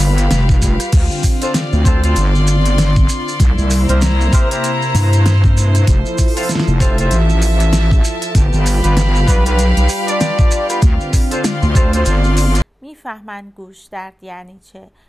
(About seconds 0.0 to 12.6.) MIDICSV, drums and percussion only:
0, 0, Header, 1, 2, 480
1, 0, Start_track
1, 0, Tempo, 618557
1, 719, Time_signature, 4, 2, 24, 8
1, 9793, End_track
2, 0, Start_track
2, 0, Title_t, "Drums"
2, 0, Note_on_c, 9, 46, 66
2, 0, Note_on_c, 9, 70, 83
2, 75, Note_off_c, 9, 46, 0
2, 76, Note_off_c, 9, 70, 0
2, 140, Note_on_c, 9, 42, 51
2, 145, Note_on_c, 9, 70, 34
2, 217, Note_off_c, 9, 42, 0
2, 222, Note_off_c, 9, 70, 0
2, 238, Note_on_c, 9, 38, 116
2, 238, Note_on_c, 9, 42, 66
2, 243, Note_on_c, 9, 70, 52
2, 315, Note_off_c, 9, 38, 0
2, 315, Note_off_c, 9, 42, 0
2, 320, Note_off_c, 9, 70, 0
2, 381, Note_on_c, 9, 36, 106
2, 386, Note_on_c, 9, 70, 24
2, 458, Note_off_c, 9, 36, 0
2, 464, Note_off_c, 9, 70, 0
2, 479, Note_on_c, 9, 36, 58
2, 482, Note_on_c, 9, 70, 87
2, 556, Note_off_c, 9, 36, 0
2, 560, Note_off_c, 9, 70, 0
2, 619, Note_on_c, 9, 37, 36
2, 619, Note_on_c, 9, 42, 50
2, 623, Note_on_c, 9, 70, 38
2, 697, Note_off_c, 9, 37, 0
2, 697, Note_off_c, 9, 42, 0
2, 701, Note_off_c, 9, 70, 0
2, 717, Note_on_c, 9, 42, 69
2, 717, Note_on_c, 9, 49, 74
2, 719, Note_on_c, 9, 36, 123
2, 719, Note_on_c, 9, 70, 51
2, 794, Note_off_c, 9, 42, 0
2, 794, Note_off_c, 9, 49, 0
2, 796, Note_off_c, 9, 36, 0
2, 797, Note_off_c, 9, 70, 0
2, 861, Note_on_c, 9, 70, 29
2, 939, Note_off_c, 9, 70, 0
2, 956, Note_on_c, 9, 46, 65
2, 959, Note_on_c, 9, 36, 62
2, 959, Note_on_c, 9, 70, 83
2, 1033, Note_off_c, 9, 46, 0
2, 1036, Note_off_c, 9, 36, 0
2, 1036, Note_off_c, 9, 70, 0
2, 1099, Note_on_c, 9, 42, 58
2, 1108, Note_on_c, 9, 70, 40
2, 1177, Note_off_c, 9, 42, 0
2, 1186, Note_off_c, 9, 70, 0
2, 1197, Note_on_c, 9, 38, 119
2, 1197, Note_on_c, 9, 42, 68
2, 1201, Note_on_c, 9, 70, 53
2, 1275, Note_off_c, 9, 38, 0
2, 1275, Note_off_c, 9, 42, 0
2, 1279, Note_off_c, 9, 70, 0
2, 1341, Note_on_c, 9, 70, 25
2, 1419, Note_off_c, 9, 70, 0
2, 1438, Note_on_c, 9, 36, 112
2, 1442, Note_on_c, 9, 70, 85
2, 1516, Note_off_c, 9, 36, 0
2, 1520, Note_off_c, 9, 70, 0
2, 1580, Note_on_c, 9, 42, 54
2, 1587, Note_on_c, 9, 70, 36
2, 1657, Note_off_c, 9, 42, 0
2, 1664, Note_off_c, 9, 70, 0
2, 1677, Note_on_c, 9, 42, 70
2, 1677, Note_on_c, 9, 70, 53
2, 1754, Note_off_c, 9, 70, 0
2, 1755, Note_off_c, 9, 42, 0
2, 1825, Note_on_c, 9, 70, 28
2, 1903, Note_off_c, 9, 70, 0
2, 1919, Note_on_c, 9, 70, 82
2, 1997, Note_off_c, 9, 70, 0
2, 2060, Note_on_c, 9, 42, 51
2, 2068, Note_on_c, 9, 70, 39
2, 2137, Note_off_c, 9, 42, 0
2, 2145, Note_off_c, 9, 70, 0
2, 2159, Note_on_c, 9, 38, 123
2, 2159, Note_on_c, 9, 42, 71
2, 2166, Note_on_c, 9, 70, 52
2, 2237, Note_off_c, 9, 38, 0
2, 2237, Note_off_c, 9, 42, 0
2, 2244, Note_off_c, 9, 70, 0
2, 2298, Note_on_c, 9, 70, 28
2, 2299, Note_on_c, 9, 36, 114
2, 2376, Note_off_c, 9, 70, 0
2, 2377, Note_off_c, 9, 36, 0
2, 2399, Note_on_c, 9, 70, 94
2, 2477, Note_off_c, 9, 70, 0
2, 2548, Note_on_c, 9, 70, 41
2, 2626, Note_off_c, 9, 70, 0
2, 2637, Note_on_c, 9, 36, 127
2, 2639, Note_on_c, 9, 42, 71
2, 2639, Note_on_c, 9, 70, 55
2, 2714, Note_off_c, 9, 36, 0
2, 2716, Note_off_c, 9, 42, 0
2, 2717, Note_off_c, 9, 70, 0
2, 2781, Note_on_c, 9, 70, 27
2, 2859, Note_off_c, 9, 70, 0
2, 2876, Note_on_c, 9, 70, 88
2, 2879, Note_on_c, 9, 46, 62
2, 2953, Note_off_c, 9, 70, 0
2, 2957, Note_off_c, 9, 46, 0
2, 3016, Note_on_c, 9, 70, 39
2, 3021, Note_on_c, 9, 42, 53
2, 3093, Note_off_c, 9, 70, 0
2, 3098, Note_off_c, 9, 42, 0
2, 3116, Note_on_c, 9, 70, 54
2, 3120, Note_on_c, 9, 38, 127
2, 3120, Note_on_c, 9, 42, 71
2, 3194, Note_off_c, 9, 70, 0
2, 3198, Note_off_c, 9, 38, 0
2, 3198, Note_off_c, 9, 42, 0
2, 3266, Note_on_c, 9, 70, 25
2, 3344, Note_off_c, 9, 70, 0
2, 3357, Note_on_c, 9, 36, 110
2, 3360, Note_on_c, 9, 70, 103
2, 3435, Note_off_c, 9, 36, 0
2, 3437, Note_off_c, 9, 70, 0
2, 3501, Note_on_c, 9, 42, 57
2, 3507, Note_on_c, 9, 70, 41
2, 3579, Note_off_c, 9, 42, 0
2, 3585, Note_off_c, 9, 70, 0
2, 3599, Note_on_c, 9, 42, 71
2, 3603, Note_on_c, 9, 70, 58
2, 3677, Note_off_c, 9, 42, 0
2, 3681, Note_off_c, 9, 70, 0
2, 3742, Note_on_c, 9, 70, 28
2, 3819, Note_off_c, 9, 70, 0
2, 3839, Note_on_c, 9, 46, 58
2, 3845, Note_on_c, 9, 70, 102
2, 3916, Note_off_c, 9, 46, 0
2, 3922, Note_off_c, 9, 70, 0
2, 3981, Note_on_c, 9, 42, 54
2, 3981, Note_on_c, 9, 70, 42
2, 4058, Note_off_c, 9, 70, 0
2, 4059, Note_off_c, 9, 42, 0
2, 4080, Note_on_c, 9, 38, 118
2, 4080, Note_on_c, 9, 42, 66
2, 4081, Note_on_c, 9, 70, 52
2, 4157, Note_off_c, 9, 38, 0
2, 4157, Note_off_c, 9, 42, 0
2, 4158, Note_off_c, 9, 70, 0
2, 4220, Note_on_c, 9, 36, 117
2, 4224, Note_on_c, 9, 70, 26
2, 4298, Note_off_c, 9, 36, 0
2, 4302, Note_off_c, 9, 70, 0
2, 4325, Note_on_c, 9, 70, 85
2, 4402, Note_off_c, 9, 70, 0
2, 4460, Note_on_c, 9, 37, 36
2, 4460, Note_on_c, 9, 42, 54
2, 4466, Note_on_c, 9, 70, 45
2, 4538, Note_off_c, 9, 37, 0
2, 4538, Note_off_c, 9, 42, 0
2, 4543, Note_off_c, 9, 70, 0
2, 4558, Note_on_c, 9, 36, 127
2, 4558, Note_on_c, 9, 42, 69
2, 4564, Note_on_c, 9, 70, 55
2, 4636, Note_off_c, 9, 36, 0
2, 4636, Note_off_c, 9, 42, 0
2, 4642, Note_off_c, 9, 70, 0
2, 4700, Note_on_c, 9, 70, 31
2, 4778, Note_off_c, 9, 70, 0
2, 4797, Note_on_c, 9, 70, 90
2, 4799, Note_on_c, 9, 36, 65
2, 4799, Note_on_c, 9, 46, 27
2, 4871, Note_off_c, 9, 46, 0
2, 4871, Note_on_c, 9, 46, 34
2, 4875, Note_off_c, 9, 70, 0
2, 4877, Note_off_c, 9, 36, 0
2, 4941, Note_off_c, 9, 46, 0
2, 4941, Note_on_c, 9, 42, 53
2, 4941, Note_on_c, 9, 46, 43
2, 4945, Note_on_c, 9, 70, 45
2, 4989, Note_off_c, 9, 46, 0
2, 4989, Note_on_c, 9, 46, 51
2, 5019, Note_off_c, 9, 42, 0
2, 5023, Note_off_c, 9, 70, 0
2, 5037, Note_on_c, 9, 38, 54
2, 5037, Note_on_c, 9, 42, 68
2, 5045, Note_on_c, 9, 70, 50
2, 5067, Note_off_c, 9, 46, 0
2, 5085, Note_off_c, 9, 38, 0
2, 5085, Note_on_c, 9, 38, 76
2, 5115, Note_off_c, 9, 42, 0
2, 5117, Note_off_c, 9, 38, 0
2, 5117, Note_on_c, 9, 38, 96
2, 5123, Note_off_c, 9, 70, 0
2, 5181, Note_on_c, 9, 70, 27
2, 5195, Note_off_c, 9, 38, 0
2, 5259, Note_off_c, 9, 70, 0
2, 5279, Note_on_c, 9, 36, 111
2, 5285, Note_on_c, 9, 70, 88
2, 5357, Note_off_c, 9, 36, 0
2, 5363, Note_off_c, 9, 70, 0
2, 5419, Note_on_c, 9, 42, 53
2, 5423, Note_on_c, 9, 70, 45
2, 5497, Note_off_c, 9, 42, 0
2, 5501, Note_off_c, 9, 70, 0
2, 5517, Note_on_c, 9, 42, 67
2, 5523, Note_on_c, 9, 70, 59
2, 5595, Note_off_c, 9, 42, 0
2, 5601, Note_off_c, 9, 70, 0
2, 5661, Note_on_c, 9, 70, 25
2, 5739, Note_off_c, 9, 70, 0
2, 5756, Note_on_c, 9, 46, 62
2, 5761, Note_on_c, 9, 70, 87
2, 5834, Note_off_c, 9, 46, 0
2, 5838, Note_off_c, 9, 70, 0
2, 5899, Note_on_c, 9, 42, 52
2, 5905, Note_on_c, 9, 70, 43
2, 5976, Note_off_c, 9, 42, 0
2, 5982, Note_off_c, 9, 70, 0
2, 5996, Note_on_c, 9, 38, 127
2, 5996, Note_on_c, 9, 42, 67
2, 6000, Note_on_c, 9, 70, 56
2, 6074, Note_off_c, 9, 38, 0
2, 6074, Note_off_c, 9, 42, 0
2, 6078, Note_off_c, 9, 70, 0
2, 6141, Note_on_c, 9, 36, 112
2, 6149, Note_on_c, 9, 70, 26
2, 6218, Note_off_c, 9, 36, 0
2, 6226, Note_off_c, 9, 70, 0
2, 6243, Note_on_c, 9, 70, 92
2, 6320, Note_off_c, 9, 70, 0
2, 6378, Note_on_c, 9, 42, 54
2, 6385, Note_on_c, 9, 70, 41
2, 6456, Note_off_c, 9, 42, 0
2, 6462, Note_off_c, 9, 70, 0
2, 6478, Note_on_c, 9, 36, 127
2, 6478, Note_on_c, 9, 42, 63
2, 6486, Note_on_c, 9, 70, 59
2, 6556, Note_off_c, 9, 36, 0
2, 6556, Note_off_c, 9, 42, 0
2, 6564, Note_off_c, 9, 70, 0
2, 6620, Note_on_c, 9, 70, 29
2, 6697, Note_off_c, 9, 70, 0
2, 6719, Note_on_c, 9, 46, 63
2, 6726, Note_on_c, 9, 70, 105
2, 6797, Note_off_c, 9, 46, 0
2, 6803, Note_off_c, 9, 70, 0
2, 6860, Note_on_c, 9, 42, 55
2, 6863, Note_on_c, 9, 70, 40
2, 6938, Note_off_c, 9, 42, 0
2, 6941, Note_off_c, 9, 70, 0
2, 6959, Note_on_c, 9, 38, 124
2, 6959, Note_on_c, 9, 42, 66
2, 6966, Note_on_c, 9, 70, 61
2, 7037, Note_off_c, 9, 38, 0
2, 7037, Note_off_c, 9, 42, 0
2, 7043, Note_off_c, 9, 70, 0
2, 7104, Note_on_c, 9, 70, 28
2, 7181, Note_off_c, 9, 70, 0
2, 7198, Note_on_c, 9, 36, 119
2, 7202, Note_on_c, 9, 70, 90
2, 7276, Note_off_c, 9, 36, 0
2, 7279, Note_off_c, 9, 70, 0
2, 7339, Note_on_c, 9, 70, 42
2, 7342, Note_on_c, 9, 42, 50
2, 7417, Note_off_c, 9, 70, 0
2, 7420, Note_off_c, 9, 42, 0
2, 7439, Note_on_c, 9, 42, 71
2, 7442, Note_on_c, 9, 70, 55
2, 7517, Note_off_c, 9, 42, 0
2, 7519, Note_off_c, 9, 70, 0
2, 7582, Note_on_c, 9, 42, 37
2, 7585, Note_on_c, 9, 70, 29
2, 7659, Note_off_c, 9, 42, 0
2, 7663, Note_off_c, 9, 70, 0
2, 7673, Note_on_c, 9, 70, 87
2, 7681, Note_on_c, 9, 46, 61
2, 7751, Note_off_c, 9, 70, 0
2, 7759, Note_off_c, 9, 46, 0
2, 7823, Note_on_c, 9, 42, 52
2, 7823, Note_on_c, 9, 70, 42
2, 7900, Note_off_c, 9, 42, 0
2, 7901, Note_off_c, 9, 70, 0
2, 7919, Note_on_c, 9, 70, 54
2, 7921, Note_on_c, 9, 38, 124
2, 7921, Note_on_c, 9, 42, 66
2, 7997, Note_off_c, 9, 70, 0
2, 7998, Note_off_c, 9, 38, 0
2, 7998, Note_off_c, 9, 42, 0
2, 8060, Note_on_c, 9, 36, 110
2, 8060, Note_on_c, 9, 70, 28
2, 8138, Note_off_c, 9, 36, 0
2, 8138, Note_off_c, 9, 70, 0
2, 8158, Note_on_c, 9, 70, 98
2, 8236, Note_off_c, 9, 70, 0
2, 8301, Note_on_c, 9, 70, 47
2, 8302, Note_on_c, 9, 37, 34
2, 8302, Note_on_c, 9, 42, 52
2, 8378, Note_off_c, 9, 70, 0
2, 8380, Note_off_c, 9, 37, 0
2, 8380, Note_off_c, 9, 42, 0
2, 8396, Note_on_c, 9, 70, 53
2, 8398, Note_on_c, 9, 36, 120
2, 8399, Note_on_c, 9, 42, 65
2, 8473, Note_off_c, 9, 70, 0
2, 8475, Note_off_c, 9, 36, 0
2, 8477, Note_off_c, 9, 42, 0
2, 8541, Note_on_c, 9, 70, 25
2, 8618, Note_off_c, 9, 70, 0
2, 8638, Note_on_c, 9, 36, 63
2, 8639, Note_on_c, 9, 46, 65
2, 8641, Note_on_c, 9, 70, 103
2, 8715, Note_off_c, 9, 36, 0
2, 8716, Note_off_c, 9, 46, 0
2, 8719, Note_off_c, 9, 70, 0
2, 8780, Note_on_c, 9, 42, 51
2, 8787, Note_on_c, 9, 70, 36
2, 8857, Note_off_c, 9, 42, 0
2, 8865, Note_off_c, 9, 70, 0
2, 8879, Note_on_c, 9, 38, 117
2, 8879, Note_on_c, 9, 42, 62
2, 8879, Note_on_c, 9, 70, 54
2, 8956, Note_off_c, 9, 38, 0
2, 8956, Note_off_c, 9, 42, 0
2, 8957, Note_off_c, 9, 70, 0
2, 9021, Note_on_c, 9, 70, 25
2, 9098, Note_off_c, 9, 70, 0
2, 9118, Note_on_c, 9, 36, 111
2, 9123, Note_on_c, 9, 70, 103
2, 9196, Note_off_c, 9, 36, 0
2, 9201, Note_off_c, 9, 70, 0
2, 9260, Note_on_c, 9, 42, 51
2, 9261, Note_on_c, 9, 70, 41
2, 9338, Note_off_c, 9, 42, 0
2, 9338, Note_off_c, 9, 70, 0
2, 9354, Note_on_c, 9, 70, 51
2, 9358, Note_on_c, 9, 42, 67
2, 9431, Note_off_c, 9, 70, 0
2, 9435, Note_off_c, 9, 42, 0
2, 9499, Note_on_c, 9, 70, 25
2, 9577, Note_off_c, 9, 70, 0
2, 9598, Note_on_c, 9, 46, 65
2, 9603, Note_on_c, 9, 70, 87
2, 9675, Note_off_c, 9, 46, 0
2, 9681, Note_off_c, 9, 70, 0
2, 9740, Note_on_c, 9, 42, 48
2, 9742, Note_on_c, 9, 70, 38
2, 9793, Note_off_c, 9, 42, 0
2, 9793, Note_off_c, 9, 70, 0
2, 9793, End_track
0, 0, End_of_file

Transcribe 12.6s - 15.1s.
می‌فهمند گوشدرد یعنی چه